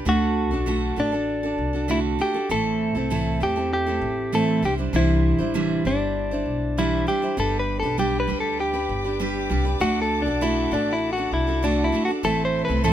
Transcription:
0.05 D2 D3 A3 D4 F#4 A4
0.51 B1 D4 F#4 A4
0.66 D3 A3 D4 F#4 A4
0.96 A1 A3 D4 F#4 A4
1.12 D4 F#4 A4
1.43 D4 F#4 A4
1.58 C2
1.73 D4 F#4 A4
1.88 D3 A3 D4 E4 F#4 A4
2.19 A3 D4 F#4 G4 A4
2.34 D4 F#4 A4
2.49 A1 A2 E3 A3 C4 E4 A4
2.95 C2 A3 C4 E4 A4
3.10 A2 E3 A3 C4 E4 A4
3.40 E2 A3 C4 E4 G4 A4
3.56 A3 C4 E4 A4
3.73 G4
3.86 A3 C4 E4 A4
4.01 A1
4.32 A2 E3 A3 C4 E4 A4
4.62 C2 G3 D4 E4 G4 C5
4.78 G3 D4 E4 C5
4.93 C2 C3 E3 G3 D4 E4 C5
5.38 A1 G3 D4 E4 C5
5.54 C3 E3 G3 D4 E4 C5
5.85 G1 G3 D4 E4 C5
6.31 G3 D4 E4 C5
6.46 B1
6.78 E3 G3 D4 E4 C5
7.07 G3 D4 E4 G4 C5
7.22 G3 D4 E4 C5
7.37 G1 G3 D4 G4 A4 B4 D5 G5 D6
7.59 B4
7.80 B1 A4 B4
7.84 D4 G4
7.98 G3 D4 G4 B4
8.20 B4
8.27 D2 G3 D4 G4 B4
8.40 A4
8.60 G4
8.73 D4 G4 B4
8.89 G1
9.04 D4 G4 B4
9.20 G3 D4 G4 B4
9.50 C2 G3 D4 G4 B4
9.65 D4 G4 B4
9.80 D2 D3 A3 D4 F#4 A4 F#5
10.02 A4
10.22 D4 A4
10.26 B1 D4 F#4
10.41 D3 A3 D4 E4 F#4 A4
10.71 A1 A3 D4 F#4 A4
10.93 E4
11.13 F#4
11.17 D4 F#4 A4
11.32 C2 E4
11.47 D4 F#4 A4
11.63 D3 A3 D4 F#4 A4
11.84 E4
11.92 A3 D4 F#4 A4
12.05 F#4 A4
12.10 D4
12.23 A1 A2 E3 A3 C4 E4 A4 C5 E5 C6
12.45 C5
12.65 A4 B4
12.69 C2 A3 C4 E4
12.84 A2 E3 A3 C4 E4 A4

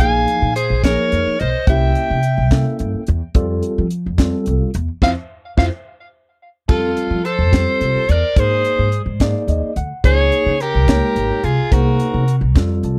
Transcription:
0.00 A#1 F3 A#3 D#4 G#4 F5 G#5
0.28 closed hi-hat
0.42 A#2
0.56 G#4 C5, closed hi-hat
0.70 A#1
0.84 F3 A#3 D#4 G#4 A#4 C#5, kick, snare, closed hi-hat
1.12 F2, closed hi-hat
1.26 muted upright bass stroke
1.39 B1 C5 D#5, closed hi-hat
1.67 C2 A#3 C#4 E4 G4 E5 G5, kick, closed hi-hat
1.95 closed hi-hat
2.10 C3
2.23 closed hi-hat
2.38 C2
2.51 A#3 C#4 E4 A4, kick, snare, closed hi-hat
2.79 G2, closed hi-hat
2.94 muted upright bass stroke
3.07 E2, closed hi-hat
3.35 F2 G3 C4 F4 A4, kick, closed hi-hat
3.63 closed hi-hat
3.78 F3
3.90 closed hi-hat
4.06 F2
4.18 G3 C4 F4 A4, kick, snare, closed hi-hat
4.46 C2, closed hi-hat
4.62 muted upright bass stroke
4.74 E2, closed hi-hat
5.02 F2 C4 E4 F4 C5 E5 F5, kick, snare
5.57 F2 C4 E4 F4 C5 E5 F5, kick, snare
6.68 F2 G3 C4 F4 A4, kick, crash
6.97 closed hi-hat
7.10 F3
7.25 A4 C5, closed hi-hat
7.39 F2
7.52 G3 C4 F4 G4, kick, snare, closed hi-hat
7.81 C2, closed hi-hat
7.95 muted upright bass stroke
8.09 E2 A#4 D5, closed hi-hat
8.36 G#2 A#3 D#4 G#4 C5, kick, closed hi-hat
8.65 closed hi-hat
8.79 G#2
8.92 closed hi-hat
9.06 G#2
9.20 A#3 D#4 G#4 D5, kick, snare, closed hi-hat
9.48 D#2 D#5, closed hi-hat
9.63 muted upright bass stroke
9.76 D2 F#5, closed hi-hat
10.04 C#2 A#3 D#4 G#4 C#5, kick, closed hi-hat
10.32 closed hi-hat
10.46 C#3
10.60 G4 A#4, closed hi-hat
10.75 C#2
10.88 G#3 A#3 D#4 C#5, kick, snare, closed hi-hat
11.16 G#1, closed hi-hat
11.30 muted upright bass stroke
11.44 C2 F4 G#4, closed hi-hat
11.71 C2 A#3 D#4 F#4 G#4 A#4 C5, kick, closed hi-hat
12.00 closed hi-hat
12.14 C3
12.28 closed hi-hat
12.41 C2
12.55 F2 G3 C4 F4 A4, kick, snare, closed hi-hat
12.83 C2 A5, closed hi-hat

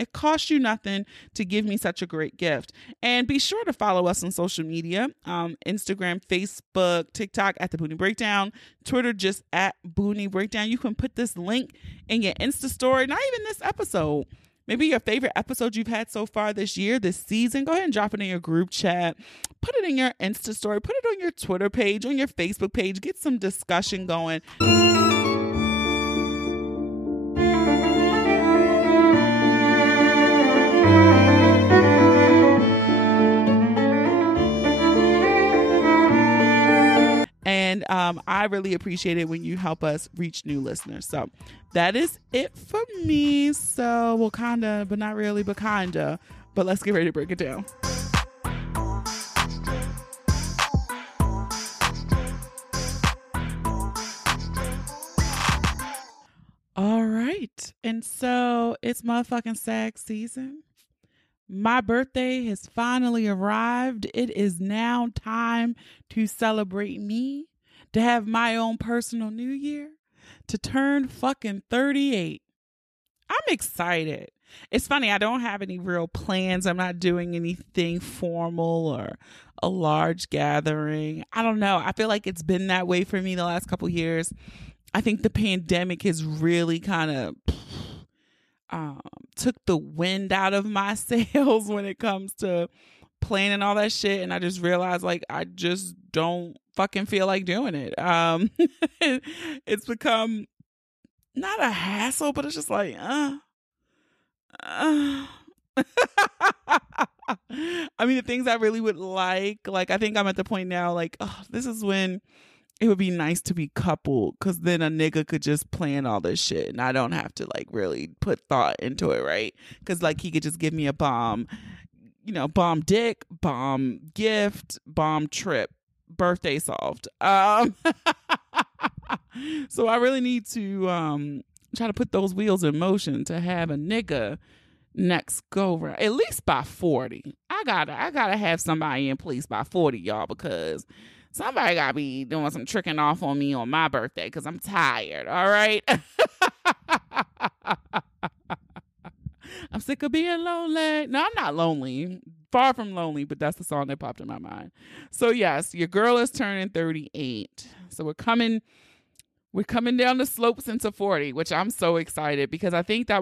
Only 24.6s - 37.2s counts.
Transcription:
24.64 A2 F4 F6
24.94 A3 E4 G4 E6
25.09 D4 D6
25.24 A3 C#4 E4 G4 C#6
25.54 D2 D4 D6
25.84 A3 D4 F4
26.15 A3 D4 F4
26.46 A3 D4 F4
26.75 A3 D4 F4
27.06 A3 D4 F4
27.36 D2 F4 F5
27.53 E4
27.66 A3 D4 F4
27.82 E4
27.95 A3 D4 F4
28.12 A4
28.24 A3 D4 F4 G4 E5
28.41 E4
28.54 A3 D4 F4
28.69 F4
28.83 A3 D4 E4 F4
29.13 A#2 D4 D5
29.41 A3 D4 F4
29.70 A3 D4 F4
29.99 A3 D4 F4
30.27 A3 D4 F4
30.41 C4
30.55 A3 D4 F4
30.70 F4
30.83 G2 E4 C5
31.12 A#3 C4 D4 E4
31.27 D4
31.40 A#3 D4 E4
31.70 G#2 F#4 B4
31.84 D4
31.98 B3 D4 E4
32.13 D4
32.27 B3 D4 E4
32.42 C#4
32.57 A2 A3 A4
32.87 A3 D4 F4
33.17 A3 D4 F4
33.47 A2 C#5
33.62 A#3
33.76 A3 C#4 A4
33.92 D4
34.05 A3 C#4 F4 A4 A#4
34.21 E4
34.35 D2 F4 D5
34.64 A3 D4 A4
34.79 E4
34.94 A3 D4 F4 A4
35.23 A3 D4 G4 A4 C5
35.53 A3 D4 F4 A4
35.69 F4
35.81 A3 D4 E4 A4
36.10 A#2 D4 A#4
36.38 A#3 D4 A4 D5
36.67 A#3 D4 A4 G5
36.96 A#3 D4 A4 F5

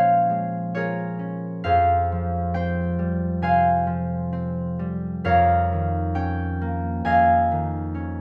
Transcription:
Already playing: A#2 F3 G#3 A#3 C#4 F4 C5 C#5 F5 G#5 A#5
0.30 G#3
0.75 F4 G#4 A#4 C#5
1.19 C#4
1.64 F2 G#4 C5 F5
2.12 F3
2.54 C4 C5 G5
2.99 G3
3.42 C3 C5 F5 G#5
3.87 F3
4.33 C4
4.79 G3
5.24 F2 A#4 C#5 F5
5.72 D#3
6.15 C#4 G5
6.61 A#3
7.05 F2 D#5 F5 G#5
7.51 D#3
7.94 C#4

